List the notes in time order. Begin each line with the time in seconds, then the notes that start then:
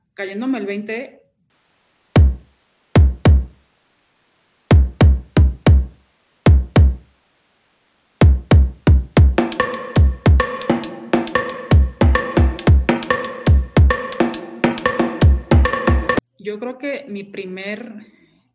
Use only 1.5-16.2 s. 2.16 kick
2.96 kick
3.25 kick
4.71 kick
5.01 kick
5.37 kick
5.67 kick
6.46 kick
6.76 kick
8.21 kick
8.51 kick
8.87 kick
9.17 kick
9.38 low bongo
9.52 closed hi-hat
9.60 cross-stick
9.74 closed hi-hat
9.96 kick, closed hi-hat
10.26 kick
10.40 cross-stick, closed hi-hat
10.62 closed hi-hat
10.70 low bongo
10.84 closed hi-hat
11.13 low bongo
11.27 closed hi-hat
11.35 cross-stick
11.49 closed hi-hat
11.71 kick, closed hi-hat
12.01 kick, closed hi-hat, low bongo
12.15 cross-stick, closed hi-hat
12.37 kick, closed hi-hat, low bongo
12.59 closed hi-hat
12.67 kick
12.89 low bongo
13.03 closed hi-hat
13.10 cross-stick
13.25 closed hi-hat
13.47 kick, closed hi-hat
13.77 kick
13.90 cross-stick, closed hi-hat
14.12 closed hi-hat
14.20 low bongo
14.34 closed hi-hat
14.64 low bongo
14.78 closed hi-hat
14.86 cross-stick
14.99 closed hi-hat, low bongo
15.21 kick, closed hi-hat
15.51 kick, closed hi-hat, low bongo
15.65 cross-stick, closed hi-hat
15.73 cross-stick
15.87 kick, cross-stick, closed hi-hat, low bongo
16.09 cross-stick, closed hi-hat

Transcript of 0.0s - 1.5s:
cayéndome el 20,